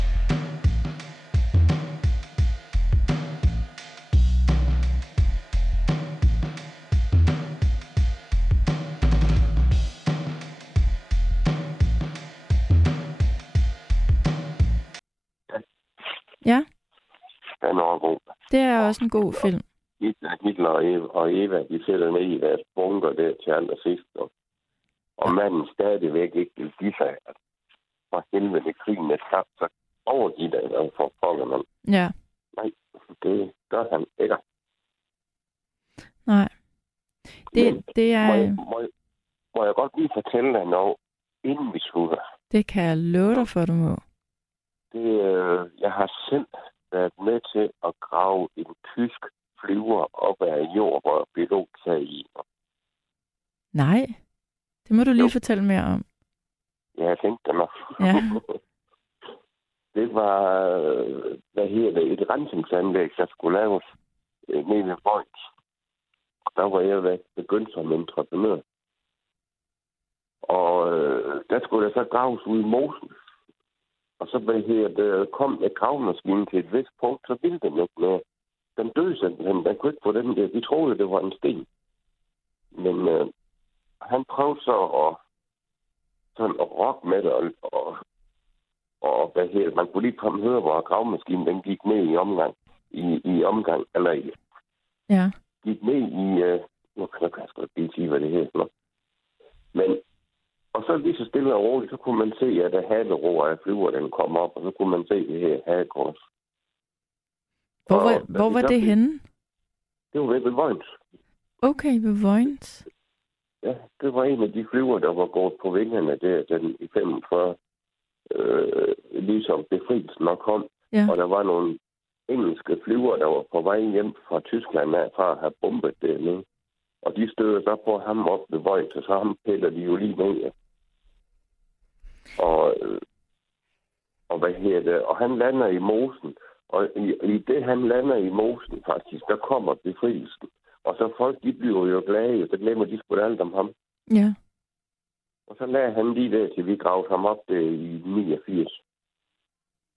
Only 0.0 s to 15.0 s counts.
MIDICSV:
0, 0, Header, 1, 3, 480
1, 0, Start_track
1, 0, Tempo, 697674
1, 1643, Time_signature, 4, 2, 24, 8
1, 10315, End_track
2, 0, Start_track
2, 0, Title_t, "808-style bass"
2, 0, Program_c, 0, 38
2, 0, Note_on_c, 0, 28, 84
2, 83, Note_off_c, 0, 28, 0
2, 99, Note_on_c, 0, 28, 73
2, 192, Note_off_c, 0, 28, 0
2, 444, Note_on_c, 0, 33, 73
2, 561, Note_off_c, 0, 33, 0
2, 1057, Note_on_c, 0, 40, 83
2, 1151, Note_off_c, 0, 40, 0
2, 1886, Note_on_c, 0, 28, 86
2, 2002, Note_off_c, 0, 28, 0
2, 2014, Note_on_c, 0, 28, 75
2, 2109, Note_off_c, 0, 28, 0
2, 2362, Note_on_c, 0, 33, 80
2, 2480, Note_off_c, 0, 33, 0
2, 2843, Note_on_c, 0, 35, 70
2, 3431, Note_off_c, 0, 35, 0
2, 3564, Note_on_c, 0, 28, 99
2, 3681, Note_off_c, 0, 28, 0
2, 3806, Note_on_c, 0, 28, 91
2, 3922, Note_off_c, 0, 28, 0
2, 3940, Note_on_c, 0, 28, 73
2, 4032, Note_off_c, 0, 28, 0
2, 4284, Note_on_c, 0, 33, 76
2, 4401, Note_off_c, 0, 33, 0
2, 4902, Note_on_c, 0, 40, 83
2, 4993, Note_off_c, 0, 40, 0
2, 5725, Note_on_c, 0, 28, 92
2, 5841, Note_off_c, 0, 28, 0
2, 5857, Note_on_c, 0, 28, 77
2, 5950, Note_off_c, 0, 28, 0
2, 6206, Note_on_c, 0, 33, 74
2, 6580, Note_on_c, 0, 35, 106
2, 6590, Note_off_c, 0, 33, 0
2, 6672, Note_off_c, 0, 35, 0
2, 7404, Note_on_c, 0, 28, 93
2, 7521, Note_off_c, 0, 28, 0
2, 7645, Note_on_c, 0, 28, 95
2, 7761, Note_off_c, 0, 28, 0
2, 7777, Note_on_c, 0, 28, 76
2, 7871, Note_off_c, 0, 28, 0
2, 8125, Note_on_c, 0, 33, 79
2, 8241, Note_off_c, 0, 33, 0
2, 8737, Note_on_c, 0, 40, 94
2, 8830, Note_off_c, 0, 40, 0
2, 9564, Note_on_c, 0, 28, 96
2, 9681, Note_off_c, 0, 28, 0
2, 9697, Note_on_c, 0, 28, 79
2, 9790, Note_off_c, 0, 28, 0
2, 10045, Note_on_c, 0, 33, 80
2, 10161, Note_off_c, 0, 33, 0
2, 10315, End_track
3, 0, Start_track
3, 0, Title_t, "Drums"
3, 201, Note_on_c, 9, 51, 86
3, 208, Note_on_c, 9, 38, 106
3, 270, Note_off_c, 9, 51, 0
3, 276, Note_off_c, 9, 38, 0
3, 441, Note_on_c, 9, 36, 91
3, 442, Note_on_c, 9, 51, 68
3, 510, Note_off_c, 9, 36, 0
3, 511, Note_off_c, 9, 51, 0
3, 584, Note_on_c, 9, 38, 46
3, 653, Note_off_c, 9, 38, 0
3, 685, Note_on_c, 9, 51, 80
3, 754, Note_off_c, 9, 51, 0
3, 921, Note_on_c, 9, 36, 90
3, 924, Note_on_c, 9, 51, 61
3, 990, Note_off_c, 9, 36, 0
3, 993, Note_off_c, 9, 51, 0
3, 1062, Note_on_c, 9, 38, 44
3, 1131, Note_off_c, 9, 38, 0
3, 1161, Note_on_c, 9, 51, 81
3, 1167, Note_on_c, 9, 38, 111
3, 1230, Note_off_c, 9, 51, 0
3, 1236, Note_off_c, 9, 38, 0
3, 1401, Note_on_c, 9, 36, 88
3, 1401, Note_on_c, 9, 51, 66
3, 1469, Note_off_c, 9, 36, 0
3, 1470, Note_off_c, 9, 51, 0
3, 1533, Note_on_c, 9, 51, 43
3, 1602, Note_off_c, 9, 51, 0
3, 1639, Note_on_c, 9, 51, 77
3, 1640, Note_on_c, 9, 36, 92
3, 1708, Note_off_c, 9, 36, 0
3, 1708, Note_off_c, 9, 51, 0
3, 1879, Note_on_c, 9, 51, 64
3, 1948, Note_off_c, 9, 51, 0
3, 2013, Note_on_c, 9, 36, 90
3, 2082, Note_off_c, 9, 36, 0
3, 2120, Note_on_c, 9, 51, 82
3, 2126, Note_on_c, 9, 38, 111
3, 2189, Note_off_c, 9, 51, 0
3, 2195, Note_off_c, 9, 38, 0
3, 2361, Note_on_c, 9, 36, 88
3, 2361, Note_on_c, 9, 51, 62
3, 2429, Note_off_c, 9, 36, 0
3, 2430, Note_off_c, 9, 51, 0
3, 2599, Note_on_c, 9, 51, 84
3, 2668, Note_off_c, 9, 51, 0
3, 2733, Note_on_c, 9, 51, 40
3, 2802, Note_off_c, 9, 51, 0
3, 2840, Note_on_c, 9, 36, 94
3, 2842, Note_on_c, 9, 46, 74
3, 2909, Note_off_c, 9, 36, 0
3, 2910, Note_off_c, 9, 46, 0
3, 3080, Note_on_c, 9, 51, 79
3, 3087, Note_on_c, 9, 38, 106
3, 3149, Note_off_c, 9, 51, 0
3, 3155, Note_off_c, 9, 38, 0
3, 3220, Note_on_c, 9, 38, 38
3, 3289, Note_off_c, 9, 38, 0
3, 3322, Note_on_c, 9, 51, 67
3, 3391, Note_off_c, 9, 51, 0
3, 3455, Note_on_c, 9, 51, 42
3, 3524, Note_off_c, 9, 51, 0
3, 3562, Note_on_c, 9, 36, 102
3, 3563, Note_on_c, 9, 51, 84
3, 3631, Note_off_c, 9, 36, 0
3, 3631, Note_off_c, 9, 51, 0
3, 3803, Note_on_c, 9, 51, 63
3, 3872, Note_off_c, 9, 51, 0
3, 4044, Note_on_c, 9, 51, 78
3, 4050, Note_on_c, 9, 38, 108
3, 4113, Note_off_c, 9, 51, 0
3, 4119, Note_off_c, 9, 38, 0
3, 4281, Note_on_c, 9, 51, 64
3, 4282, Note_on_c, 9, 36, 84
3, 4350, Note_off_c, 9, 36, 0
3, 4350, Note_off_c, 9, 51, 0
3, 4422, Note_on_c, 9, 38, 51
3, 4490, Note_off_c, 9, 38, 0
3, 4522, Note_on_c, 9, 51, 84
3, 4590, Note_off_c, 9, 51, 0
3, 4762, Note_on_c, 9, 36, 93
3, 4762, Note_on_c, 9, 51, 67
3, 4830, Note_off_c, 9, 36, 0
3, 4831, Note_off_c, 9, 51, 0
3, 4902, Note_on_c, 9, 38, 43
3, 4971, Note_off_c, 9, 38, 0
3, 5001, Note_on_c, 9, 51, 83
3, 5007, Note_on_c, 9, 38, 107
3, 5070, Note_off_c, 9, 51, 0
3, 5076, Note_off_c, 9, 38, 0
3, 5241, Note_on_c, 9, 51, 65
3, 5242, Note_on_c, 9, 36, 89
3, 5310, Note_off_c, 9, 36, 0
3, 5310, Note_off_c, 9, 51, 0
3, 5376, Note_on_c, 9, 51, 43
3, 5445, Note_off_c, 9, 51, 0
3, 5482, Note_on_c, 9, 36, 96
3, 5482, Note_on_c, 9, 51, 83
3, 5551, Note_off_c, 9, 36, 0
3, 5551, Note_off_c, 9, 51, 0
3, 5722, Note_on_c, 9, 51, 64
3, 5791, Note_off_c, 9, 51, 0
3, 5855, Note_on_c, 9, 36, 92
3, 5924, Note_off_c, 9, 36, 0
3, 5963, Note_on_c, 9, 51, 85
3, 5969, Note_on_c, 9, 38, 108
3, 6032, Note_off_c, 9, 51, 0
3, 6038, Note_off_c, 9, 38, 0
3, 6205, Note_on_c, 9, 51, 66
3, 6211, Note_on_c, 9, 38, 88
3, 6270, Note_off_c, 9, 51, 0
3, 6270, Note_on_c, 9, 51, 61
3, 6276, Note_off_c, 9, 38, 0
3, 6276, Note_on_c, 9, 38, 86
3, 6337, Note_off_c, 9, 51, 0
3, 6337, Note_on_c, 9, 51, 60
3, 6343, Note_off_c, 9, 38, 0
3, 6343, Note_on_c, 9, 38, 79
3, 6390, Note_off_c, 9, 51, 0
3, 6390, Note_on_c, 9, 51, 59
3, 6397, Note_off_c, 9, 38, 0
3, 6397, Note_on_c, 9, 38, 78
3, 6442, Note_on_c, 9, 36, 79
3, 6443, Note_off_c, 9, 51, 0
3, 6443, Note_on_c, 9, 51, 55
3, 6465, Note_off_c, 9, 38, 0
3, 6511, Note_off_c, 9, 36, 0
3, 6512, Note_off_c, 9, 51, 0
3, 6584, Note_on_c, 9, 38, 46
3, 6653, Note_off_c, 9, 38, 0
3, 6683, Note_on_c, 9, 36, 91
3, 6686, Note_on_c, 9, 46, 79
3, 6752, Note_off_c, 9, 36, 0
3, 6755, Note_off_c, 9, 46, 0
3, 6923, Note_on_c, 9, 51, 78
3, 6929, Note_on_c, 9, 38, 113
3, 6992, Note_off_c, 9, 51, 0
3, 6998, Note_off_c, 9, 38, 0
3, 7064, Note_on_c, 9, 38, 38
3, 7132, Note_off_c, 9, 38, 0
3, 7164, Note_on_c, 9, 51, 69
3, 7233, Note_off_c, 9, 51, 0
3, 7297, Note_on_c, 9, 51, 42
3, 7366, Note_off_c, 9, 51, 0
3, 7402, Note_on_c, 9, 36, 104
3, 7402, Note_on_c, 9, 51, 83
3, 7471, Note_off_c, 9, 36, 0
3, 7471, Note_off_c, 9, 51, 0
3, 7643, Note_on_c, 9, 51, 66
3, 7712, Note_off_c, 9, 51, 0
3, 7881, Note_on_c, 9, 51, 81
3, 7887, Note_on_c, 9, 38, 119
3, 7950, Note_off_c, 9, 51, 0
3, 7956, Note_off_c, 9, 38, 0
3, 8121, Note_on_c, 9, 51, 65
3, 8122, Note_on_c, 9, 36, 92
3, 8190, Note_off_c, 9, 36, 0
3, 8190, Note_off_c, 9, 51, 0
3, 8262, Note_on_c, 9, 38, 52
3, 8331, Note_off_c, 9, 38, 0
3, 8362, Note_on_c, 9, 51, 83
3, 8431, Note_off_c, 9, 51, 0
3, 8602, Note_on_c, 9, 36, 93
3, 8602, Note_on_c, 9, 51, 63
3, 8670, Note_off_c, 9, 51, 0
3, 8671, Note_off_c, 9, 36, 0
3, 8743, Note_on_c, 9, 38, 43
3, 8812, Note_off_c, 9, 38, 0
3, 8841, Note_on_c, 9, 51, 81
3, 8847, Note_on_c, 9, 38, 111
3, 8910, Note_off_c, 9, 51, 0
3, 8916, Note_off_c, 9, 38, 0
3, 9082, Note_on_c, 9, 36, 90
3, 9083, Note_on_c, 9, 51, 63
3, 9151, Note_off_c, 9, 36, 0
3, 9152, Note_off_c, 9, 51, 0
3, 9216, Note_on_c, 9, 51, 41
3, 9285, Note_off_c, 9, 51, 0
3, 9323, Note_on_c, 9, 36, 102
3, 9324, Note_on_c, 9, 51, 78
3, 9391, Note_off_c, 9, 36, 0
3, 9392, Note_off_c, 9, 51, 0
3, 9563, Note_on_c, 9, 51, 67
3, 9632, Note_off_c, 9, 51, 0
3, 9695, Note_on_c, 9, 36, 91
3, 9764, Note_off_c, 9, 36, 0
3, 9802, Note_on_c, 9, 51, 80
3, 9808, Note_on_c, 9, 38, 112
3, 9871, Note_off_c, 9, 51, 0
3, 9877, Note_off_c, 9, 38, 0
3, 10042, Note_on_c, 9, 36, 93
3, 10042, Note_on_c, 9, 51, 66
3, 10111, Note_off_c, 9, 36, 0
3, 10111, Note_off_c, 9, 51, 0
3, 10282, Note_on_c, 9, 51, 88
3, 10315, Note_off_c, 9, 51, 0
3, 10315, End_track
0, 0, End_of_file